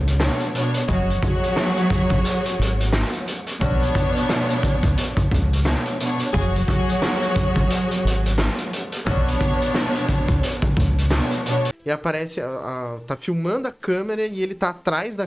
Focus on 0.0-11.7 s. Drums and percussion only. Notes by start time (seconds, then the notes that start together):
0.08 closed hi-hat
0.20 snare
0.40 closed hi-hat
0.55 closed hi-hat
0.74 closed hi-hat
0.89 kick, closed hi-hat
1.10 closed hi-hat
1.22 kick, closed hi-hat
1.43 closed hi-hat
1.56 snare
1.77 closed hi-hat
1.90 kick, closed hi-hat
2.10 kick, closed hi-hat
2.25 closed hi-hat
2.45 closed hi-hat
2.61 closed hi-hat
2.80 closed hi-hat
2.92 snare
3.13 closed hi-hat
3.27 closed hi-hat
3.47 closed hi-hat
3.61 kick, closed hi-hat
3.83 closed hi-hat
3.95 kick, closed hi-hat
4.16 closed hi-hat
4.29 snare
4.50 closed hi-hat
4.63 kick, closed hi-hat
4.83 kick, closed hi-hat
4.98 closed hi-hat
5.17 kick, closed hi-hat
5.31 kick, closed hi-hat
5.53 closed hi-hat
5.65 snare
5.86 closed hi-hat
6.00 closed hi-hat
6.19 closed hi-hat
6.34 kick, closed hi-hat
6.55 closed hi-hat
6.68 kick, closed hi-hat
6.89 closed hi-hat
7.02 snare
7.23 closed hi-hat
7.36 kick, closed hi-hat
7.56 kick, closed hi-hat
7.70 closed hi-hat
7.91 closed hi-hat
8.07 closed hi-hat
8.26 closed hi-hat
8.38 snare
8.58 closed hi-hat
8.73 closed hi-hat
8.92 closed hi-hat
9.07 kick, closed hi-hat
9.28 closed hi-hat
9.41 kick, closed hi-hat
9.61 closed hi-hat
9.74 snare
9.95 closed hi-hat
10.08 kick, closed hi-hat
10.28 kick, closed hi-hat
10.43 closed hi-hat
10.62 kick, closed hi-hat
10.77 kick, closed hi-hat
10.98 closed hi-hat
11.10 snare
11.31 closed hi-hat
11.46 closed hi-hat
11.65 closed hi-hat